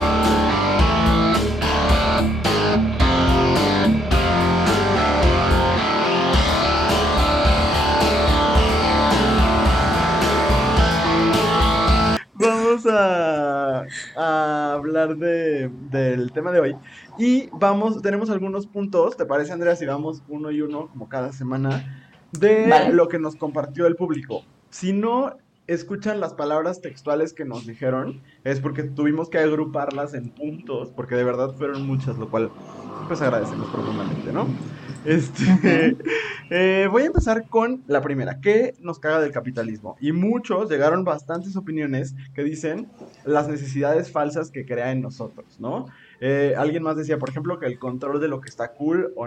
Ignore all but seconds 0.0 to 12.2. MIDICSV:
0, 0, Header, 1, 4, 480
1, 0, Start_track
1, 0, Tempo, 555042
1, 1644, Time_signature, 4, 2, 24, 8
1, 10523, End_track
2, 0, Start_track
2, 0, Title_t, "Overdriven electric guitar"
2, 0, Program_c, 0, 29
2, 0, Note_on_c, 0, 38, 96
2, 0, Note_on_c, 0, 45, 118
2, 0, Note_on_c, 0, 50, 106
2, 418, Note_off_c, 0, 38, 0
2, 421, Note_on_c, 0, 43, 88
2, 426, Note_off_c, 0, 50, 0
2, 433, Note_off_c, 0, 45, 0
2, 437, Note_on_c, 0, 50, 79
2, 442, Note_on_c, 0, 55, 86
2, 665, Note_off_c, 0, 43, 0
2, 673, Note_off_c, 0, 50, 0
2, 675, Note_off_c, 0, 55, 0
2, 680, Note_on_c, 0, 45, 85
2, 690, Note_on_c, 0, 52, 85
2, 696, Note_on_c, 0, 57, 94
2, 1147, Note_off_c, 0, 45, 0
2, 1154, Note_off_c, 0, 52, 0
2, 1157, Note_on_c, 0, 38, 61
2, 1157, Note_on_c, 0, 45, 75
2, 1163, Note_off_c, 0, 57, 0
2, 1352, Note_off_c, 0, 38, 0
2, 1352, Note_off_c, 0, 45, 0
2, 1401, Note_on_c, 0, 38, 104
2, 1413, Note_on_c, 0, 45, 112
2, 1419, Note_on_c, 0, 50, 99
2, 1627, Note_off_c, 0, 38, 0
2, 1638, Note_on_c, 0, 38, 94
2, 1639, Note_off_c, 0, 45, 0
2, 1644, Note_off_c, 0, 50, 0
2, 1649, Note_on_c, 0, 45, 103
2, 1659, Note_on_c, 0, 50, 109
2, 1874, Note_off_c, 0, 38, 0
2, 1877, Note_off_c, 0, 45, 0
2, 1884, Note_off_c, 0, 50, 0
2, 1886, Note_on_c, 0, 38, 72
2, 1888, Note_on_c, 0, 45, 73
2, 2077, Note_off_c, 0, 38, 0
2, 2078, Note_off_c, 0, 45, 0
2, 2116, Note_on_c, 0, 44, 101
2, 2126, Note_on_c, 0, 51, 104
2, 2129, Note_on_c, 0, 56, 104
2, 2353, Note_off_c, 0, 44, 0
2, 2358, Note_off_c, 0, 51, 0
2, 2360, Note_off_c, 0, 56, 0
2, 2361, Note_on_c, 0, 38, 66
2, 2369, Note_on_c, 0, 45, 61
2, 2555, Note_off_c, 0, 38, 0
2, 2559, Note_off_c, 0, 45, 0
2, 2598, Note_on_c, 0, 41, 102
2, 2601, Note_on_c, 0, 48, 102
2, 2612, Note_on_c, 0, 53, 87
2, 3074, Note_off_c, 0, 41, 0
2, 3076, Note_off_c, 0, 48, 0
2, 3079, Note_on_c, 0, 43, 91
2, 3081, Note_off_c, 0, 53, 0
2, 3085, Note_on_c, 0, 50, 96
2, 3087, Note_on_c, 0, 55, 102
2, 3315, Note_off_c, 0, 43, 0
2, 3317, Note_off_c, 0, 50, 0
2, 3319, Note_off_c, 0, 55, 0
2, 3322, Note_on_c, 0, 45, 77
2, 3324, Note_on_c, 0, 38, 77
2, 3515, Note_off_c, 0, 45, 0
2, 3516, Note_off_c, 0, 38, 0
2, 3553, Note_on_c, 0, 41, 92
2, 3557, Note_on_c, 0, 48, 111
2, 3569, Note_on_c, 0, 53, 108
2, 4024, Note_off_c, 0, 41, 0
2, 4026, Note_off_c, 0, 48, 0
2, 4028, Note_on_c, 0, 43, 94
2, 4029, Note_on_c, 0, 50, 90
2, 4037, Note_off_c, 0, 53, 0
2, 4041, Note_on_c, 0, 55, 124
2, 4268, Note_off_c, 0, 43, 0
2, 4269, Note_off_c, 0, 50, 0
2, 4275, Note_off_c, 0, 55, 0
2, 4277, Note_on_c, 0, 38, 92
2, 4281, Note_on_c, 0, 45, 82
2, 4294, Note_on_c, 0, 50, 88
2, 4505, Note_off_c, 0, 38, 0
2, 4509, Note_on_c, 0, 41, 86
2, 4510, Note_off_c, 0, 45, 0
2, 4513, Note_on_c, 0, 48, 89
2, 4516, Note_off_c, 0, 50, 0
2, 4519, Note_on_c, 0, 53, 100
2, 4983, Note_off_c, 0, 41, 0
2, 4987, Note_on_c, 0, 38, 84
2, 4991, Note_off_c, 0, 48, 0
2, 4994, Note_off_c, 0, 53, 0
2, 4994, Note_on_c, 0, 45, 91
2, 5000, Note_on_c, 0, 50, 97
2, 5213, Note_off_c, 0, 38, 0
2, 5217, Note_on_c, 0, 41, 96
2, 5225, Note_off_c, 0, 45, 0
2, 5229, Note_on_c, 0, 48, 98
2, 5231, Note_off_c, 0, 50, 0
2, 5234, Note_on_c, 0, 53, 104
2, 5462, Note_off_c, 0, 41, 0
2, 5468, Note_off_c, 0, 48, 0
2, 5471, Note_off_c, 0, 53, 0
2, 5474, Note_on_c, 0, 38, 92
2, 5483, Note_on_c, 0, 45, 117
2, 5492, Note_on_c, 0, 50, 115
2, 5713, Note_off_c, 0, 45, 0
2, 5719, Note_off_c, 0, 38, 0
2, 5722, Note_on_c, 0, 38, 82
2, 5724, Note_on_c, 0, 45, 96
2, 5734, Note_off_c, 0, 50, 0
2, 5738, Note_on_c, 0, 50, 90
2, 5959, Note_off_c, 0, 38, 0
2, 5959, Note_off_c, 0, 45, 0
2, 5962, Note_on_c, 0, 38, 86
2, 5970, Note_on_c, 0, 45, 101
2, 5973, Note_off_c, 0, 50, 0
2, 5976, Note_on_c, 0, 50, 96
2, 6201, Note_off_c, 0, 38, 0
2, 6204, Note_off_c, 0, 45, 0
2, 6205, Note_on_c, 0, 38, 84
2, 6210, Note_off_c, 0, 50, 0
2, 6213, Note_on_c, 0, 50, 100
2, 6214, Note_on_c, 0, 45, 87
2, 6416, Note_off_c, 0, 38, 0
2, 6426, Note_on_c, 0, 38, 90
2, 6427, Note_off_c, 0, 45, 0
2, 6432, Note_off_c, 0, 50, 0
2, 6437, Note_on_c, 0, 45, 106
2, 6443, Note_on_c, 0, 50, 106
2, 6656, Note_off_c, 0, 38, 0
2, 6667, Note_on_c, 0, 38, 93
2, 6668, Note_off_c, 0, 45, 0
2, 6675, Note_off_c, 0, 50, 0
2, 6678, Note_on_c, 0, 45, 93
2, 6685, Note_on_c, 0, 50, 101
2, 6903, Note_off_c, 0, 38, 0
2, 6913, Note_on_c, 0, 38, 87
2, 6916, Note_off_c, 0, 45, 0
2, 6916, Note_off_c, 0, 50, 0
2, 6926, Note_on_c, 0, 45, 84
2, 6927, Note_on_c, 0, 50, 106
2, 7140, Note_off_c, 0, 38, 0
2, 7146, Note_off_c, 0, 45, 0
2, 7150, Note_on_c, 0, 38, 101
2, 7154, Note_off_c, 0, 50, 0
2, 7156, Note_on_c, 0, 45, 92
2, 7165, Note_on_c, 0, 50, 103
2, 7379, Note_off_c, 0, 38, 0
2, 7389, Note_off_c, 0, 45, 0
2, 7389, Note_on_c, 0, 38, 104
2, 7397, Note_off_c, 0, 50, 0
2, 7400, Note_on_c, 0, 45, 99
2, 7408, Note_on_c, 0, 50, 96
2, 7613, Note_off_c, 0, 38, 0
2, 7620, Note_off_c, 0, 45, 0
2, 7623, Note_on_c, 0, 38, 91
2, 7625, Note_off_c, 0, 50, 0
2, 7631, Note_on_c, 0, 45, 90
2, 7636, Note_on_c, 0, 50, 109
2, 7863, Note_off_c, 0, 38, 0
2, 7871, Note_off_c, 0, 45, 0
2, 7873, Note_on_c, 0, 38, 84
2, 7877, Note_off_c, 0, 50, 0
2, 7882, Note_on_c, 0, 45, 98
2, 7888, Note_on_c, 0, 50, 99
2, 8103, Note_off_c, 0, 38, 0
2, 8110, Note_off_c, 0, 45, 0
2, 8113, Note_on_c, 0, 38, 77
2, 8115, Note_off_c, 0, 50, 0
2, 8121, Note_on_c, 0, 45, 79
2, 8126, Note_on_c, 0, 50, 82
2, 8344, Note_off_c, 0, 38, 0
2, 8349, Note_off_c, 0, 45, 0
2, 8354, Note_on_c, 0, 38, 97
2, 8360, Note_on_c, 0, 45, 105
2, 8363, Note_off_c, 0, 50, 0
2, 8373, Note_on_c, 0, 50, 113
2, 8570, Note_off_c, 0, 38, 0
2, 8580, Note_off_c, 0, 45, 0
2, 8581, Note_on_c, 0, 38, 91
2, 8584, Note_off_c, 0, 50, 0
2, 8590, Note_on_c, 0, 45, 104
2, 8594, Note_on_c, 0, 50, 108
2, 8827, Note_off_c, 0, 38, 0
2, 8828, Note_off_c, 0, 45, 0
2, 8837, Note_on_c, 0, 38, 91
2, 8839, Note_on_c, 0, 45, 95
2, 8844, Note_off_c, 0, 50, 0
2, 8854, Note_on_c, 0, 50, 103
2, 9071, Note_off_c, 0, 38, 0
2, 9081, Note_on_c, 0, 38, 98
2, 9082, Note_off_c, 0, 45, 0
2, 9082, Note_off_c, 0, 50, 0
2, 9093, Note_on_c, 0, 45, 110
2, 9093, Note_on_c, 0, 50, 110
2, 9306, Note_off_c, 0, 38, 0
2, 9307, Note_off_c, 0, 45, 0
2, 9312, Note_off_c, 0, 50, 0
2, 9317, Note_on_c, 0, 45, 106
2, 9328, Note_on_c, 0, 52, 104
2, 9337, Note_on_c, 0, 57, 111
2, 9542, Note_off_c, 0, 45, 0
2, 9552, Note_on_c, 0, 45, 96
2, 9555, Note_off_c, 0, 57, 0
2, 9559, Note_off_c, 0, 52, 0
2, 9562, Note_on_c, 0, 52, 94
2, 9565, Note_on_c, 0, 57, 90
2, 9770, Note_off_c, 0, 45, 0
2, 9781, Note_on_c, 0, 45, 89
2, 9785, Note_off_c, 0, 52, 0
2, 9788, Note_off_c, 0, 57, 0
2, 9789, Note_on_c, 0, 52, 102
2, 9799, Note_on_c, 0, 57, 100
2, 10010, Note_off_c, 0, 45, 0
2, 10020, Note_on_c, 0, 45, 76
2, 10029, Note_off_c, 0, 52, 0
2, 10032, Note_on_c, 0, 52, 87
2, 10033, Note_off_c, 0, 57, 0
2, 10043, Note_on_c, 0, 57, 96
2, 10256, Note_off_c, 0, 45, 0
2, 10267, Note_on_c, 0, 45, 92
2, 10268, Note_off_c, 0, 52, 0
2, 10273, Note_off_c, 0, 57, 0
2, 10278, Note_on_c, 0, 52, 103
2, 10284, Note_on_c, 0, 57, 110
2, 10506, Note_off_c, 0, 45, 0
2, 10517, Note_off_c, 0, 52, 0
2, 10523, Note_off_c, 0, 57, 0
2, 10523, End_track
3, 0, Start_track
3, 0, Title_t, "Picked electric bass"
3, 0, Program_c, 1, 34
3, 0, Note_on_c, 1, 26, 101
3, 415, Note_off_c, 1, 26, 0
3, 453, Note_on_c, 1, 31, 91
3, 671, Note_off_c, 1, 31, 0
3, 688, Note_on_c, 1, 33, 98
3, 1133, Note_off_c, 1, 33, 0
3, 1169, Note_on_c, 1, 26, 83
3, 1390, Note_off_c, 1, 26, 0
3, 1403, Note_on_c, 1, 26, 103
3, 1627, Note_off_c, 1, 26, 0
3, 1639, Note_on_c, 1, 26, 105
3, 1865, Note_off_c, 1, 26, 0
3, 1884, Note_on_c, 1, 26, 77
3, 2108, Note_off_c, 1, 26, 0
3, 2121, Note_on_c, 1, 32, 88
3, 2346, Note_off_c, 1, 32, 0
3, 2361, Note_on_c, 1, 26, 75
3, 2586, Note_off_c, 1, 26, 0
3, 2597, Note_on_c, 1, 29, 98
3, 3047, Note_off_c, 1, 29, 0
3, 3078, Note_on_c, 1, 31, 108
3, 3304, Note_off_c, 1, 31, 0
3, 3327, Note_on_c, 1, 26, 83
3, 3549, Note_off_c, 1, 26, 0
3, 3563, Note_on_c, 1, 29, 115
3, 4010, Note_off_c, 1, 29, 0
3, 4056, Note_on_c, 1, 31, 92
3, 4273, Note_off_c, 1, 31, 0
3, 4295, Note_on_c, 1, 26, 86
3, 4513, Note_off_c, 1, 26, 0
3, 4525, Note_on_c, 1, 29, 90
3, 4971, Note_off_c, 1, 29, 0
3, 5483, Note_on_c, 1, 26, 110
3, 5655, Note_off_c, 1, 26, 0
3, 5734, Note_on_c, 1, 26, 95
3, 5902, Note_off_c, 1, 26, 0
3, 5972, Note_on_c, 1, 26, 92
3, 6141, Note_off_c, 1, 26, 0
3, 6204, Note_on_c, 1, 26, 85
3, 6375, Note_off_c, 1, 26, 0
3, 6446, Note_on_c, 1, 26, 83
3, 6617, Note_off_c, 1, 26, 0
3, 6689, Note_on_c, 1, 26, 92
3, 6859, Note_off_c, 1, 26, 0
3, 6924, Note_on_c, 1, 26, 97
3, 7268, Note_off_c, 1, 26, 0
3, 7397, Note_on_c, 1, 26, 99
3, 7570, Note_off_c, 1, 26, 0
3, 7648, Note_on_c, 1, 26, 92
3, 7818, Note_off_c, 1, 26, 0
3, 7891, Note_on_c, 1, 36, 91
3, 8060, Note_off_c, 1, 36, 0
3, 8118, Note_on_c, 1, 26, 80
3, 8291, Note_off_c, 1, 26, 0
3, 8355, Note_on_c, 1, 36, 100
3, 8529, Note_off_c, 1, 36, 0
3, 8597, Note_on_c, 1, 33, 98
3, 8770, Note_off_c, 1, 33, 0
3, 8838, Note_on_c, 1, 38, 97
3, 9011, Note_off_c, 1, 38, 0
3, 9076, Note_on_c, 1, 36, 94
3, 9250, Note_off_c, 1, 36, 0
3, 9318, Note_on_c, 1, 33, 111
3, 9491, Note_off_c, 1, 33, 0
3, 9560, Note_on_c, 1, 33, 90
3, 9732, Note_off_c, 1, 33, 0
3, 9800, Note_on_c, 1, 33, 91
3, 9972, Note_off_c, 1, 33, 0
3, 10038, Note_on_c, 1, 33, 90
3, 10211, Note_off_c, 1, 33, 0
3, 10278, Note_on_c, 1, 33, 97
3, 10451, Note_off_c, 1, 33, 0
3, 10523, End_track
4, 0, Start_track
4, 0, Title_t, "Drums"
4, 197, Note_on_c, 9, 54, 95
4, 211, Note_on_c, 9, 49, 67
4, 219, Note_on_c, 9, 38, 108
4, 283, Note_off_c, 9, 54, 0
4, 297, Note_off_c, 9, 49, 0
4, 305, Note_off_c, 9, 38, 0
4, 684, Note_on_c, 9, 49, 63
4, 685, Note_on_c, 9, 36, 119
4, 770, Note_off_c, 9, 49, 0
4, 771, Note_off_c, 9, 36, 0
4, 916, Note_on_c, 9, 54, 86
4, 923, Note_on_c, 9, 36, 81
4, 1003, Note_off_c, 9, 54, 0
4, 1010, Note_off_c, 9, 36, 0
4, 1159, Note_on_c, 9, 54, 94
4, 1161, Note_on_c, 9, 49, 63
4, 1169, Note_on_c, 9, 38, 117
4, 1246, Note_off_c, 9, 54, 0
4, 1248, Note_off_c, 9, 49, 0
4, 1256, Note_off_c, 9, 38, 0
4, 1400, Note_on_c, 9, 54, 76
4, 1486, Note_off_c, 9, 54, 0
4, 1634, Note_on_c, 9, 49, 56
4, 1636, Note_on_c, 9, 54, 84
4, 1639, Note_on_c, 9, 36, 106
4, 1720, Note_off_c, 9, 49, 0
4, 1723, Note_off_c, 9, 54, 0
4, 1726, Note_off_c, 9, 36, 0
4, 1884, Note_on_c, 9, 54, 83
4, 1971, Note_off_c, 9, 54, 0
4, 2111, Note_on_c, 9, 49, 51
4, 2118, Note_on_c, 9, 38, 112
4, 2126, Note_on_c, 9, 54, 89
4, 2197, Note_off_c, 9, 49, 0
4, 2205, Note_off_c, 9, 38, 0
4, 2212, Note_off_c, 9, 54, 0
4, 2591, Note_on_c, 9, 49, 59
4, 2597, Note_on_c, 9, 36, 114
4, 2678, Note_off_c, 9, 49, 0
4, 2683, Note_off_c, 9, 36, 0
4, 2835, Note_on_c, 9, 36, 84
4, 2843, Note_on_c, 9, 54, 79
4, 2921, Note_off_c, 9, 36, 0
4, 2930, Note_off_c, 9, 54, 0
4, 3073, Note_on_c, 9, 49, 68
4, 3080, Note_on_c, 9, 54, 94
4, 3081, Note_on_c, 9, 38, 110
4, 3159, Note_off_c, 9, 49, 0
4, 3166, Note_off_c, 9, 54, 0
4, 3167, Note_off_c, 9, 38, 0
4, 3326, Note_on_c, 9, 54, 70
4, 3412, Note_off_c, 9, 54, 0
4, 3556, Note_on_c, 9, 49, 64
4, 3557, Note_on_c, 9, 36, 105
4, 3562, Note_on_c, 9, 54, 81
4, 3643, Note_off_c, 9, 49, 0
4, 3644, Note_off_c, 9, 36, 0
4, 3648, Note_off_c, 9, 54, 0
4, 3809, Note_on_c, 9, 54, 71
4, 3895, Note_off_c, 9, 54, 0
4, 4032, Note_on_c, 9, 49, 65
4, 4040, Note_on_c, 9, 38, 122
4, 4046, Note_on_c, 9, 54, 88
4, 4119, Note_off_c, 9, 49, 0
4, 4127, Note_off_c, 9, 38, 0
4, 4132, Note_off_c, 9, 54, 0
4, 4286, Note_on_c, 9, 54, 25
4, 4372, Note_off_c, 9, 54, 0
4, 4518, Note_on_c, 9, 54, 28
4, 4520, Note_on_c, 9, 49, 62
4, 4523, Note_on_c, 9, 36, 119
4, 4605, Note_off_c, 9, 54, 0
4, 4606, Note_off_c, 9, 49, 0
4, 4609, Note_off_c, 9, 36, 0
4, 4761, Note_on_c, 9, 54, 80
4, 4762, Note_on_c, 9, 36, 84
4, 4847, Note_off_c, 9, 54, 0
4, 4848, Note_off_c, 9, 36, 0
4, 5475, Note_on_c, 9, 57, 121
4, 5480, Note_on_c, 9, 36, 114
4, 5487, Note_on_c, 9, 54, 35
4, 5562, Note_off_c, 9, 57, 0
4, 5567, Note_off_c, 9, 36, 0
4, 5573, Note_off_c, 9, 54, 0
4, 5608, Note_on_c, 9, 54, 82
4, 5695, Note_off_c, 9, 54, 0
4, 5848, Note_on_c, 9, 54, 31
4, 5935, Note_off_c, 9, 54, 0
4, 5953, Note_on_c, 9, 46, 65
4, 5961, Note_on_c, 9, 38, 127
4, 5965, Note_on_c, 9, 54, 106
4, 6039, Note_off_c, 9, 46, 0
4, 6047, Note_off_c, 9, 38, 0
4, 6051, Note_off_c, 9, 54, 0
4, 6201, Note_on_c, 9, 36, 78
4, 6206, Note_on_c, 9, 54, 85
4, 6287, Note_off_c, 9, 36, 0
4, 6292, Note_off_c, 9, 54, 0
4, 6443, Note_on_c, 9, 36, 115
4, 6444, Note_on_c, 9, 46, 63
4, 6457, Note_on_c, 9, 54, 31
4, 6529, Note_off_c, 9, 36, 0
4, 6531, Note_off_c, 9, 46, 0
4, 6543, Note_off_c, 9, 54, 0
4, 6575, Note_on_c, 9, 54, 33
4, 6662, Note_off_c, 9, 54, 0
4, 6694, Note_on_c, 9, 54, 86
4, 6780, Note_off_c, 9, 54, 0
4, 6921, Note_on_c, 9, 54, 95
4, 6922, Note_on_c, 9, 46, 69
4, 6930, Note_on_c, 9, 38, 116
4, 7008, Note_off_c, 9, 46, 0
4, 7008, Note_off_c, 9, 54, 0
4, 7016, Note_off_c, 9, 38, 0
4, 7160, Note_on_c, 9, 36, 77
4, 7167, Note_on_c, 9, 54, 86
4, 7246, Note_off_c, 9, 36, 0
4, 7253, Note_off_c, 9, 54, 0
4, 7276, Note_on_c, 9, 54, 26
4, 7362, Note_off_c, 9, 54, 0
4, 7392, Note_on_c, 9, 46, 61
4, 7397, Note_on_c, 9, 36, 109
4, 7407, Note_on_c, 9, 54, 32
4, 7479, Note_off_c, 9, 46, 0
4, 7484, Note_off_c, 9, 36, 0
4, 7493, Note_off_c, 9, 54, 0
4, 7514, Note_on_c, 9, 54, 77
4, 7600, Note_off_c, 9, 54, 0
4, 7759, Note_on_c, 9, 54, 26
4, 7846, Note_off_c, 9, 54, 0
4, 7872, Note_on_c, 9, 46, 71
4, 7873, Note_on_c, 9, 54, 87
4, 7880, Note_on_c, 9, 38, 112
4, 7959, Note_off_c, 9, 46, 0
4, 7959, Note_off_c, 9, 54, 0
4, 7966, Note_off_c, 9, 38, 0
4, 8115, Note_on_c, 9, 36, 92
4, 8118, Note_on_c, 9, 54, 68
4, 8202, Note_off_c, 9, 36, 0
4, 8204, Note_off_c, 9, 54, 0
4, 8239, Note_on_c, 9, 54, 29
4, 8326, Note_off_c, 9, 54, 0
4, 8345, Note_on_c, 9, 46, 67
4, 8353, Note_on_c, 9, 36, 127
4, 8368, Note_on_c, 9, 54, 27
4, 8431, Note_off_c, 9, 46, 0
4, 8439, Note_off_c, 9, 36, 0
4, 8454, Note_off_c, 9, 54, 0
4, 8479, Note_on_c, 9, 54, 31
4, 8565, Note_off_c, 9, 54, 0
4, 8589, Note_on_c, 9, 54, 76
4, 8675, Note_off_c, 9, 54, 0
4, 8829, Note_on_c, 9, 46, 70
4, 8831, Note_on_c, 9, 54, 97
4, 8837, Note_on_c, 9, 38, 122
4, 8916, Note_off_c, 9, 46, 0
4, 8918, Note_off_c, 9, 54, 0
4, 8924, Note_off_c, 9, 38, 0
4, 9074, Note_on_c, 9, 36, 76
4, 9080, Note_on_c, 9, 54, 83
4, 9161, Note_off_c, 9, 36, 0
4, 9166, Note_off_c, 9, 54, 0
4, 9199, Note_on_c, 9, 54, 29
4, 9285, Note_off_c, 9, 54, 0
4, 9309, Note_on_c, 9, 57, 97
4, 9314, Note_on_c, 9, 36, 119
4, 9323, Note_on_c, 9, 54, 33
4, 9395, Note_off_c, 9, 57, 0
4, 9401, Note_off_c, 9, 36, 0
4, 9410, Note_off_c, 9, 54, 0
4, 9433, Note_on_c, 9, 54, 83
4, 9520, Note_off_c, 9, 54, 0
4, 9678, Note_on_c, 9, 54, 31
4, 9765, Note_off_c, 9, 54, 0
4, 9796, Note_on_c, 9, 46, 62
4, 9801, Note_on_c, 9, 54, 102
4, 9804, Note_on_c, 9, 38, 119
4, 9883, Note_off_c, 9, 46, 0
4, 9887, Note_off_c, 9, 54, 0
4, 9890, Note_off_c, 9, 38, 0
4, 10036, Note_on_c, 9, 36, 86
4, 10045, Note_on_c, 9, 54, 81
4, 10122, Note_off_c, 9, 36, 0
4, 10132, Note_off_c, 9, 54, 0
4, 10267, Note_on_c, 9, 46, 64
4, 10275, Note_on_c, 9, 36, 124
4, 10287, Note_on_c, 9, 54, 31
4, 10353, Note_off_c, 9, 46, 0
4, 10362, Note_off_c, 9, 36, 0
4, 10374, Note_off_c, 9, 54, 0
4, 10412, Note_on_c, 9, 54, 35
4, 10498, Note_off_c, 9, 54, 0
4, 10523, End_track
0, 0, End_of_file